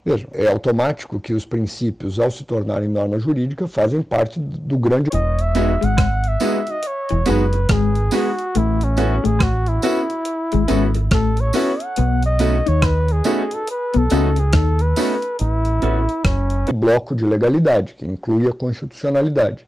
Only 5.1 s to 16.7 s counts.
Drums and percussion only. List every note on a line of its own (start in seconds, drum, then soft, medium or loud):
5.12 closed hi-hat medium
5.39 closed hi-hat soft
5.55 closed hi-hat medium
5.55 tambourine soft
5.82 closed hi-hat soft
5.97 kick loud
5.97 cross-stick loud
5.97 closed hi-hat loud
5.97 high woodblock medium
6.24 closed hi-hat soft
6.40 closed hi-hat medium
6.40 tambourine medium
6.67 closed hi-hat soft
6.83 closed hi-hat medium
7.09 closed hi-hat soft
7.26 closed hi-hat medium
7.26 tambourine medium
7.53 closed hi-hat soft
7.69 kick loud
7.69 cross-stick loud
7.69 closed hi-hat loud
7.95 closed hi-hat medium
8.11 open hi-hat medium
8.11 tambourine medium
8.39 closed hi-hat soft
8.55 closed hi-hat medium
8.81 closed hi-hat soft
8.97 closed hi-hat medium
8.97 tambourine soft
9.25 closed hi-hat soft
9.39 kick loud
9.39 cross-stick loud
9.39 closed hi-hat loud
9.39 high woodblock medium
9.66 closed hi-hat soft
9.82 closed hi-hat medium
9.82 tambourine medium
10.10 closed hi-hat soft
10.25 closed hi-hat medium
10.52 closed hi-hat soft
10.68 closed hi-hat medium
10.68 tambourine medium
10.94 closed hi-hat soft
11.11 kick loud
11.11 cross-stick loud
11.11 closed hi-hat medium
11.37 closed hi-hat medium
11.53 open hi-hat medium
11.53 tambourine medium
11.80 closed hi-hat soft
11.96 closed hi-hat medium
12.22 closed hi-hat soft
12.39 closed hi-hat medium
12.39 tambourine soft
12.67 closed hi-hat soft
12.82 kick loud
12.82 cross-stick loud
12.82 closed hi-hat loud
12.82 high woodblock medium
13.08 closed hi-hat soft
13.24 closed hi-hat medium
13.24 tambourine medium
13.51 closed hi-hat soft
13.67 closed hi-hat loud
13.94 closed hi-hat soft
14.10 closed hi-hat medium
14.10 tambourine medium
14.36 closed hi-hat soft
14.53 kick loud
14.53 cross-stick loud
14.53 closed hi-hat loud
14.79 closed hi-hat medium
14.96 open hi-hat medium
14.96 tambourine medium
15.22 closed hi-hat medium
15.39 closed hi-hat medium
15.65 closed hi-hat soft
15.82 closed hi-hat medium
16.09 closed hi-hat soft
16.25 kick loud
16.25 cross-stick loud
16.25 closed hi-hat medium
16.50 closed hi-hat soft
16.67 closed hi-hat medium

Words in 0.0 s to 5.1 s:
Veja, é automático que os princípios, ao se tornarem norma jurídica, fazem parte do grande